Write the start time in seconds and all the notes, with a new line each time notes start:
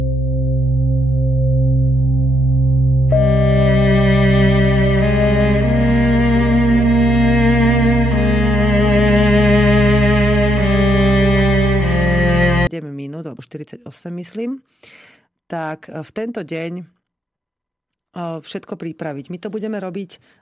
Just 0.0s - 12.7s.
Already playing: C2 C3 C5
3.12 G3 D#5
5.01 G#3
5.62 A#3
6.86 A#3
8.11 G#3
10.58 G3
11.83 F3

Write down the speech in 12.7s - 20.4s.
minút, alebo 48 myslím, tak v tento deň všetko pripraviť. My to budeme robiť, e,